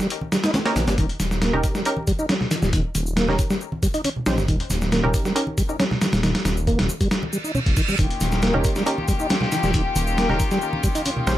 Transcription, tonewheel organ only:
0.32 0.37 G3 medium
0.44 0.51 D#4 medium
0.54 0.59 C#4 medium
0.76 0.81 D#3 medium
0.88 0.95 G3 medium
0.98 1.06 D#3 medium
1.42 1.53 A#3 medium
1.75 1.82 G3 medium
2.07 2.12 G3 medium
2.19 2.26 D#4 medium
2.29 2.34 C#4 medium
2.51 2.56 D#3 medium
2.62 2.70 G3 medium
2.73 2.81 D#3 medium
3.17 3.28 A#3 medium
3.50 3.58 G3 medium
3.83 3.88 G3 medium
3.94 4.01 D#4 medium
4.05 4.09 C#4 medium
4.27 4.31 D#3 medium
4.38 4.45 G3 medium
4.48 4.56 D#3 medium
4.92 5.03 A#3 medium
5.25 5.33 G3 medium
5.58 5.63 G3 medium
5.69 5.76 D#4 medium
5.80 5.85 C#4 medium
6.02 6.06 D#3 medium
6.13 6.20 G3 medium
6.24 6.31 D#3 medium
6.67 6.78 A#3 medium
7.01 7.08 G3 medium
7.33 7.38 G3 medium
7.44 7.52 D#4 medium
7.55 7.60 C#4 medium
7.77 7.82 D#3 medium
7.88 7.96 G3 medium
7.99 8.07 D#3 medium
8.43 8.54 A#3 medium
8.76 8.83 G3 medium
9.08 9.13 G3 medium
9.20 9.27 D#4 medium
9.30 9.35 C#4 medium
9.52 9.57 D#3 medium
9.64 9.71 G3 medium
9.74 9.82 D#3 medium
10.18 10.29 A#3 medium
10.51 10.58 G3 medium
10.84 10.88 G3 medium
10.95 11.02 D#4 medium
11.06 11.10 C#4 medium
11.28 11.32 D#3 medium

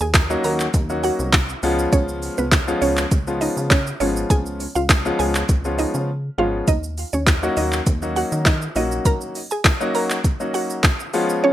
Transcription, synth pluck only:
0.01 0.11 G#4 medium
0.01 0.10 G#5 medium
0.44 0.87 A#4 medium
0.44 0.87 A#5 medium
1.04 1.15 F#4 medium
1.04 1.14 F#5 medium
1.93 2.04 C#4 medium
1.93 2.03 C#5 loud
2.38 2.48 B3 medium
2.38 2.48 B4 medium
2.82 3.25 C#4 medium
2.82 3.24 C#5 medium
3.41 3.52 D#4 medium
3.41 3.52 D#5 medium
3.70 3.82 C#4 medium
3.70 3.81 C#5 medium
4.00 4.12 C#4 medium
4.00 4.11 C#5 medium
4.30 4.41 G#4 medium
4.30 4.41 G#5 loud
4.75 4.86 F4 medium
4.75 4.85 F5 medium
5.19 5.62 G#4 medium
5.19 5.62 G#5 medium
5.79 5.90 D#4 medium
5.79 5.89 D#5 medium
6.38 6.50 F4 medium
6.38 6.49 F5 medium
6.68 6.79 D#4 medium
6.68 6.78 D#5 loud
7.13 7.23 C#4 medium
7.13 7.23 C#5 medium
7.57 8.00 D#4 medium
7.57 8.00 D#5 medium
8.16 8.28 F#4 medium
8.16 8.27 F#5 medium
8.46 8.58 D#4 medium
8.46 8.57 D#5 medium
8.76 8.87 D#4 medium
8.76 8.87 D#5 medium
9.06 9.17 A#4 medium
9.06 9.16 A#5 loud
9.51 9.61 G#4 medium
9.51 9.61 G#5 medium
9.95 10.38 A#4 medium
9.95 10.37 A#5 medium
10.54 10.65 F#4 medium
10.54 10.65 F#5 medium
11.44 11.53 C#4 medium
11.44 11.53 C#5 loud

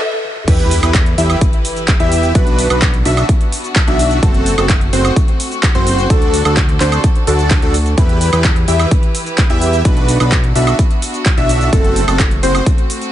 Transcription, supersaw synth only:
0.48 0.80 E4 medium
0.48 0.80 G4 medium
0.48 0.80 B4 medium
0.83 0.96 E4 medium
0.83 0.96 G4 medium
0.83 0.96 B4 medium
1.18 1.39 E4 medium
1.18 1.39 G4 medium
1.18 1.39 E5 loud
2.00 2.32 E4 loud
2.00 2.32 G4 medium
2.00 2.32 E5 loud
2.35 2.67 D4 medium
2.35 2.67 F#4 medium
2.35 2.67 B4 medium
2.70 2.83 D4 medium
2.70 2.83 F#4 medium
2.70 2.83 B4 medium
3.05 3.26 D4 medium
3.05 3.26 F#4 medium
3.05 3.26 E5 loud
3.87 4.20 D4 medium
3.87 4.20 F#4 medium
3.87 4.20 E5 loud
4.23 4.55 C4 medium
4.23 4.55 F#4 medium
4.23 4.55 A4 medium
4.58 4.71 C4 medium
4.58 4.71 F#4 medium
4.58 4.71 A4 medium
4.93 5.14 C4 medium
4.93 5.14 F#4 medium
4.93 5.14 C5 loud
5.75 6.07 C4 loud
5.75 6.07 F#4 medium
5.75 6.07 C5 loud
6.10 6.42 D4 medium
6.10 6.42 F#4 medium
6.10 6.42 A4 medium
6.45 6.58 D4 medium
6.45 6.58 F#4 medium
6.45 6.58 A4 medium
6.81 7.01 D4 medium
6.81 7.01 F#4 medium
6.81 7.01 C5 loud
7.27 7.60 D4 medium
7.27 7.60 F#4 medium
7.27 7.60 A4 loud
7.62 7.75 D4 medium
7.62 7.75 F#4 medium
7.62 7.75 A4 loud
7.98 8.30 E4 medium
7.98 8.30 G4 medium
7.98 8.30 B4 medium
8.33 8.46 E4 medium
8.33 8.46 G4 medium
8.33 8.46 B4 medium
8.68 8.89 E4 medium
8.68 8.89 G4 medium
8.68 8.89 E5 loud
9.50 9.82 E4 loud
9.50 9.82 G4 medium
9.50 9.82 E5 loud
9.85 10.18 D4 medium
9.85 10.18 F#4 medium
9.85 10.18 B4 medium
10.20 10.33 D4 medium
10.20 10.33 F#4 medium
10.20 10.33 B4 medium
10.55 10.76 D4 medium
10.55 10.76 F#4 medium
10.55 10.76 E5 loud
11.38 11.70 D4 loud
11.38 11.70 F#4 medium
11.38 11.70 E5 loud
11.73 12.05 C4 medium
11.73 12.05 F#4 medium
11.73 12.05 A4 medium
12.08 12.21 C4 medium
12.08 12.21 F#4 medium
12.08 12.21 A4 medium
12.43 12.64 C4 medium
12.43 12.64 F#4 medium
12.43 12.64 C5 loud

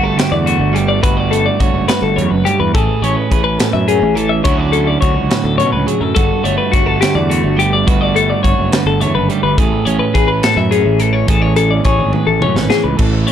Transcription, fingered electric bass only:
0.00 0.14 G1 medium
0.32 0.57 E2 loud
0.60 1.48 G1 medium
1.60 1.73 G1 loud
1.74 1.87 F#1 medium
2.02 2.18 G1 medium
2.17 2.30 E2 medium
2.31 2.44 F#1 medium
2.60 2.72 E2 medium
2.75 2.87 A1 loud
3.02 3.15 A1 medium
3.31 3.56 A1 medium
3.74 3.99 F#2 medium
4.02 4.40 A1 medium
4.45 4.95 D2 loud
5.02 5.14 D2 medium
5.14 5.28 C#2 medium
5.44 5.60 D2 medium
5.58 5.71 B2 medium
5.73 5.86 C#2 medium
6.01 6.14 F#2 medium
6.17 6.29 G1 loud
6.44 6.57 G1 medium
6.74 6.98 G1 medium
7.15 7.41 E2 medium
7.44 8.32 G1 medium
8.44 8.56 G1 loud
8.58 8.70 F#1 medium
8.86 9.01 G1 loud
9.00 9.13 E2 medium
9.15 9.27 F#1 medium
9.43 9.56 G1 medium
9.58 9.70 A1 loud
9.86 9.99 A1 medium
10.14 10.40 A1 medium
10.57 10.82 F#2 medium
10.86 11.24 A1 medium
11.28 11.79 A1 loud
11.85 11.98 A1 loud
11.99 12.12 G#1 medium
12.27 12.42 A1 medium
12.41 12.54 F#2 medium
12.56 12.69 G#1 medium
12.84 12.97 C#2 medium
12.99 13.25 A1 medium

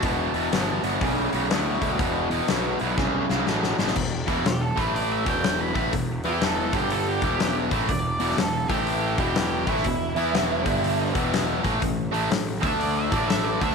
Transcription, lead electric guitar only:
0.00 1.29 A5 medium
4.47 4.62 G4 medium
4.62 4.79 A4 medium
4.79 4.94 B4 medium
4.94 5.11 D5 medium
5.12 5.28 E5 medium
5.28 5.60 G5 medium
5.61 5.87 B5 medium
6.27 6.42 G4 medium
6.42 6.74 A4 medium
6.76 6.92 G4 medium
6.92 7.08 A4 medium
7.08 7.56 G4 medium
7.89 8.37 D5 loud
8.40 8.71 A4 medium
8.71 9.18 G4 medium
9.20 9.67 G4 medium
9.68 11.11 E4 medium
12.63 12.79 E5 medium
12.80 12.96 D5 loud
12.97 13.13 E5 medium
13.13 13.28 D5 medium
13.28 13.45 E5 loud
13.45 13.61 D5 medium
13.63 13.75 E5 medium

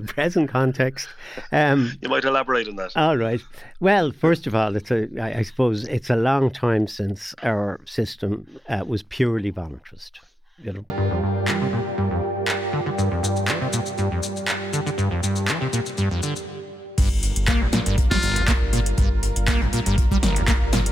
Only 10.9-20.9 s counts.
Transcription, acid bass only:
10.98 11.09 G2 loud
11.11 11.21 F2 medium
11.23 11.49 G2 medium
11.48 11.59 F3 medium
11.61 11.68 C3 loud
11.73 11.80 A#2 loud
11.98 12.09 G2 loud
12.11 12.21 F2 medium
12.73 12.80 D3 loud
12.86 12.90 D3 loud
12.98 13.09 G2 loud
13.11 13.21 F2 medium
13.23 13.49 G2 medium
13.48 13.59 F3 loud
13.61 13.68 C3 loud
13.73 13.80 A#2 loud
13.98 14.09 G2 loud
14.11 14.21 F2 medium
14.73 14.80 D3 loud
14.86 14.90 D3 loud
14.98 15.09 G2 loud
15.11 15.21 F2 medium
15.23 15.49 G2 medium
15.48 15.59 F3 loud
15.61 15.68 C3 loud
15.73 15.80 A#2 loud
15.98 16.09 G2 loud
16.11 16.21 F2 medium
16.23 16.34 D3 medium
16.98 17.09 G2 medium
17.48 17.63 A#3 loud
17.61 17.68 F2 medium
17.73 17.80 A#2 loud
17.86 17.96 G2 loud
18.11 18.18 G3 loud
18.23 18.38 G1 loud
18.36 18.43 G2 loud
18.48 18.52 A#3 loud
18.73 18.80 A#2 loud
18.98 19.09 G2 medium
19.48 19.63 A#3 loud
19.61 19.68 F2 medium
19.73 19.80 A#2 loud
19.86 19.96 G2 loud
20.11 20.18 G3 loud
20.23 20.38 G1 loud
20.36 20.43 G2 loud
20.48 20.52 A#3 loud
20.73 20.80 A#2 loud

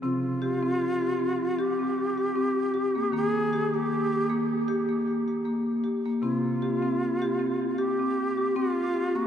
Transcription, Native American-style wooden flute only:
0.04 1.62 F4 medium
1.60 3.14 G4 medium
3.16 3.77 G#4 loud
3.76 4.52 G4 medium
6.23 6.34 E4 medium
6.34 7.80 F4 medium
7.79 8.57 G4 medium
8.56 9.17 F4 medium
9.16 9.27 F#4 medium

